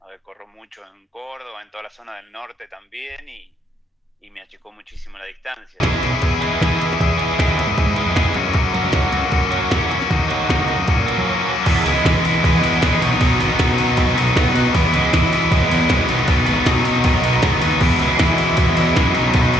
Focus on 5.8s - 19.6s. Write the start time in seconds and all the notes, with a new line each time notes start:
Already playing: B1 G#4 E5 D#6
5.83 E3 G#3 B3 E4 G#4, kick, snare, closed hi-hat
6.02 B1 B3 E4 G#4, closed hi-hat
6.22 E2 E3 B3 E4 G#4, kick, closed hi-hat
6.41 E3 G#3 B3 G#4, closed hi-hat
6.61 E3 G#3 B3 E4 G#4, kick, snare, closed hi-hat
6.80 B3 E4 G#4, closed hi-hat
6.93 snare
7.00 E2 E3 B3 E4 G#4, kick, closed hi-hat
7.18 E3 G#3 B3 G#4, closed hi-hat
7.38 E3 G#3 B3 E4 G#4, kick, snare, closed hi-hat
7.47 D#2
7.58 B3 E4 G#4, closed hi-hat
7.67 G#2
7.77 E3 B3 E4 G#4, kick, closed hi-hat
7.86 G#2
7.96 E3 G#3 B3 G#4, closed hi-hat
8.06 F2
8.16 E3 G#3 B3 E4 G#4, kick, snare, closed hi-hat
8.34 F#2 F#3 A#3 C#4 F#4 A#4 F#5 C#6, closed hi-hat
8.53 F#2 F#3 A#3 C#4 F#4, kick, closed hi-hat
8.74 F#2 F#3 A#3 C#4 F#4, closed hi-hat
8.83 C#2
8.92 F#3 A#3 C#4 F#4, kick, snare, closed hi-hat
9.12 C#2 A#3 C#4 F#4, closed hi-hat
9.32 F#2 F#3 A#3 C#4 F#4, kick, closed hi-hat
9.51 F#3 A#3 C#4 F#4, closed hi-hat
9.70 E2 F#3 A#3 C#4 F#4, kick, snare, closed hi-hat
9.90 A#3 C#4 F#4, closed hi-hat
10.02 snare
10.10 D#2 D#3 A#3 D#4 F#4 C#5 F#5 D#6, kick, closed hi-hat
10.28 D#3 A#3 D#4 F#4, closed hi-hat
10.48 D#3 A#3 D#4 F#4, kick, snare, closed hi-hat
10.59 C#2
10.68 A#3 D#4 F#4, closed hi-hat
10.78 F#2
10.88 F#2 F#3 A#3 C#4 F#4 A#4 E6, kick, closed hi-hat
10.97 A#2
11.06 E3 A#3 C#4 F#4, closed hi-hat
11.18 F#3
11.25 E3 F#3 A#3 C#4 F#4
11.46 A#3 C#4 F#4
11.63 E2 E3 G#3, kick, crash, ride
11.68 B3 E4
11.84 C#2 G#3 B3 E4, ride
11.89 G#3
12.05 E3 G#3 B3 E4, kick, snare, ride
12.24 G#3 B3 E4, ride
12.43 E3 G#3 B3 E4, kick, ride
12.54 E2
12.62 E2 E3 G#3 B3 E4, ride
12.82 E2 E3 G#3 B3 E4, kick, snare, ride
13.01 B1 B2 D#3 F#3 B3 D#4, ride
13.21 B1 B2 D#3 F#3 B3 D#4, kick, ride
13.39 G#1 F#3 B3 D#4, ride
13.57 B2 D#3 F#3 B3 D#4, kick, snare, ride
13.77 F#3 B3 D#4, ride
13.96 B2 D#3 F#3 B3 D#4, kick, ride
14.06 B1
14.16 B1 F#3 B3 D#4, ride
14.35 B1 D#3 F#3 B3 D#4, kick, snare, ride
14.54 B2 F#3 B3 D#4, ride
14.73 E2 E3 G#3 B3 E4, kick, ride
14.92 C#2 G#3 B3 E4, ride
15.11 E3 F#3 G#3 B3 E4, kick, snare, ride
15.32 G#3 B3 E4, ride
15.52 E3 G#3 B3 E4, kick, ride
15.62 E2
15.70 E2 F#3 G#3 B3 E4, ride
15.89 C2 E3 G#3 B3 E4, kick, snare, ride
16.09 B1 B2 D#3 F#3 B3 D#4, ride
16.28 B1 B2 D#3 F#3 B3 D#4, kick, ride
16.46 G#1 F#3 B3 D#4, ride
16.66 B2 D#3 F#3 B3 D#4, kick, snare, ride
16.84 F#3 B3 D#4, ride
17.04 B2 D#3 F#3 B3 D#4, kick, ride
17.13 B1
17.22 B1 F#3 B3 D#4, ride
17.42 C#2 D#3 F#3 B3 D#4, kick, snare, ride
17.61 D#2 F#3 B3 D#4, ride
17.80 E2 E3 G#3 B3 E4 F#4 E5 G#5, kick, crash
18.00 C#2 G#3 B3 E4, ride
18.17 E3 F#3 G#3 B3 E4, kick, snare, ride
18.37 G#3 B3 E4, ride
18.56 E3 G#3 B3 E4, kick, ride
18.68 E2
18.77 E2 F#3 G#3 B3 E4, ride
18.96 F#2 E3 G#3 B3 E4, kick, snare, ride
19.14 B1 B2 D#3 F#3 B3 D#4 D#5 B5, ride
19.34 B1 B2 D#3 F#3 B3 D#4, kick, ride
19.53 G#1 F#3 B3 D#4, ride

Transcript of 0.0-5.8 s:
corro mucho en Córdoba, en toda la zona del norte también y, me achicó muchísimo la distancia.